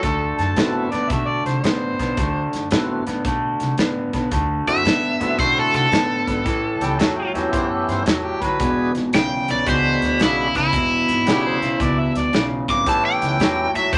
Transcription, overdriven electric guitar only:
Already playing: A4
4.69 E5
5.40 C5
5.59 A4
5.76 A4
9.15 G5
9.51 D5
9.69 C5
10.23 E4
10.57 E4
12.70 D6
12.89 A5
13.05 G5
13.76 E5
13.93 C5

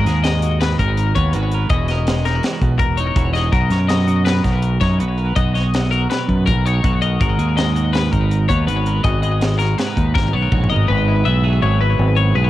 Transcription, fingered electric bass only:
0.05 D#2
0.79 G#1
1.16 D#2
1.34 G#1
1.70 E1
2.61 B1
2.79 E1
3.16 E1
3.52 B1
3.70 F#2
4.45 B1
4.81 F#2
5.00 B1
5.36 B1
6.28 F#2
6.48 B1
6.84 B1
7.21 G#1
7.39 D#2
8.13 G#1
8.50 D#2
8.67 G#1
9.04 G#1
9.97 D#2
10.16 G#1
10.34 B1
10.52 A#1
10.71 G#1
10.90 G#1
11.26 B1
11.62 G#1
11.99 G#1
12.35 B1

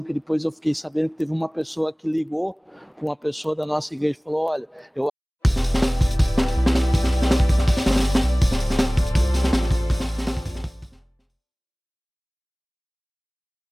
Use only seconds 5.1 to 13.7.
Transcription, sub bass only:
5.45 E1
6.19 D1
6.57 B1
7.86 G1
8.23 B1
8.42 D1
9.15 C2
9.53 A1
10.82 G1
10.92 F1

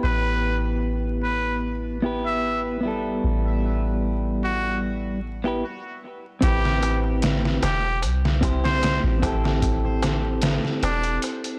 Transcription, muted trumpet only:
0.04 B4
1.23 B4
2.26 E5
4.44 F#4
6.44 G4
7.65 G4
8.65 C5
10.84 D4

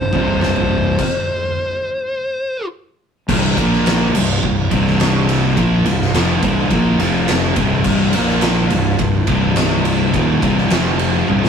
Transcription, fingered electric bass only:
Already playing: C1
0.13 C1
3.29 C1
3.58 A#1
4.15 C1
4.44 C1
4.71 C1
5.57 A#1
5.85 C1
6.14 F1
6.43 C1
6.71 A#1
7.00 F1
7.57 C1
7.85 C1
8.13 A#1
8.71 C1
8.99 C1
9.27 C1
10.14 D#1
10.43 C1
10.70 F1
11.28 C1

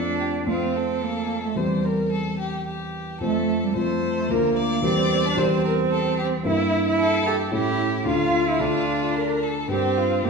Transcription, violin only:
Already playing: A4
0.20 G4
0.48 F4
0.76 A4
1.57 C5
1.85 A#4
2.12 A4
2.39 G4
2.67 G4
3.21 A4
3.76 C5
4.30 A#4
4.57 D5
5.38 C5
5.65 A#4
5.92 A4
6.19 G4
6.46 E4
7.00 A4
7.26 G4
7.53 E4
8.07 F4
9.15 A#4
9.43 A4
9.70 G4
9.97 F4
10.24 G4

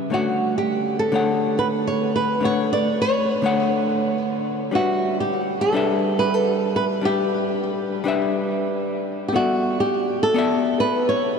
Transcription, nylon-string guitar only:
0.14 F#4
0.58 G4
0.99 A4
1.59 B4
1.87 C#5
2.16 B4
2.45 C#5
2.73 D5
3.02 C#5
4.75 F#4
5.20 G4
5.61 A4
6.19 B4
6.34 A4
6.76 B4
7.05 G4
9.28 G4
9.36 F#4
9.80 G4
10.23 A4
10.80 B4
11.09 C#5

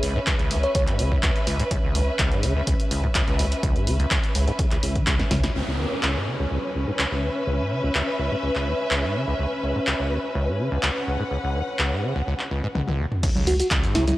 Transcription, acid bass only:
0.03 C#2
0.16 G#2
0.27 C#2
0.40 C#2
0.51 D#2
0.75 C#2
0.88 G#2
0.99 C#3
1.12 C#2
1.23 C#2
1.47 C#2
1.60 G#2
1.71 C#2
1.84 C#2
1.95 D#2
2.19 C#2
2.32 G#2
2.43 C#3
2.56 C#2
2.67 C#2
2.91 C#2
3.04 G#2
3.15 C#2
3.28 C#2
3.39 D#2
3.63 C#2
3.76 G#2
3.87 C#3
4.00 C#2
4.11 C#2
4.35 C#2
4.48 G#2
4.59 C#2
4.72 C#2
4.83 C#2
4.96 E3
5.07 C#2
5.20 B2
5.31 C#3
5.44 C#2
5.55 C#2
5.68 C#2
5.79 D#2
6.03 C#2
6.16 G#2
6.27 C#3
6.40 C#2
6.51 C#2
6.75 C#2
6.88 G#2
6.99 C#2
7.12 C#2
7.23 D#2
7.47 C#2
7.60 G#2
7.71 C#3
7.84 C#2
7.95 C#2
8.19 C#2
8.32 G#2
8.43 C#2
8.56 C#2
8.67 D#2
8.91 C#2
9.04 G#2
9.15 C#3
9.28 C#2
9.39 C#2
9.63 C#2
9.76 G#2
9.87 C#2
10.00 C#2
10.11 D#2
10.35 C#2
10.48 G#2
10.59 C#3
10.72 C#2
10.83 C#2
11.07 C#2
11.20 G#2
11.31 C#2
11.44 C#2
11.55 D#2
11.79 C#2
11.92 G#2
12.03 C#3
12.16 C#2
12.27 C#2
12.51 C#2
12.64 G#2
12.75 C#2
12.88 C#2
12.99 D#2
13.23 C#2
13.36 C#2
13.47 D#2
13.71 C#2
13.84 G#2
13.95 C#3
14.08 C#2

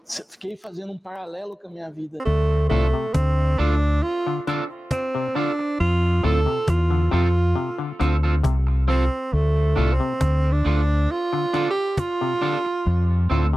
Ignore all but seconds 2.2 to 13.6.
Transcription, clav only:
2.70 A2
2.94 C3
4.27 D3
4.47 D3
5.15 C3
5.36 D3
6.24 A2
6.46 C3
6.90 D3
7.11 C3
7.56 C3
7.78 D3
8.00 D3
8.44 C3
8.88 F3
9.76 A2
10.00 C3
11.33 D3
11.54 D3
12.21 C3
12.42 D3
13.31 A2
13.53 C3

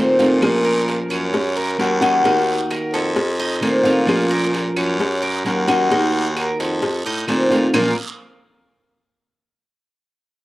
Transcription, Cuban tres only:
Already playing: C5
0.19 F4
0.64 A#4
1.10 C#5
1.56 A#4
2.02 D#5
2.25 D#4
2.71 A#4
2.94 A4
3.40 D#4
3.63 C5
3.86 F4
4.31 A#4
4.77 C#5
5.22 A#4
5.68 D#5
5.91 D#4
6.37 A#4
6.60 A4
7.06 D#4
7.29 C5
7.52 F4
7.74 A#3 F4 A#4

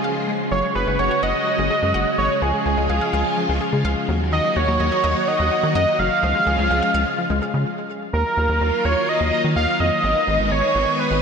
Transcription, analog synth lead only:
Already playing: G#4
0.51 C#5
0.75 B4
0.99 C#5
1.23 D#5
2.18 C#5
2.42 G#4
4.32 D#5
4.56 C#5
5.28 D#5
5.75 D#5
5.99 F5
8.13 A#4
8.85 C#5
9.09 D#5
9.33 D#5
9.56 F5
9.80 D#5
10.51 C#5
10.99 B4

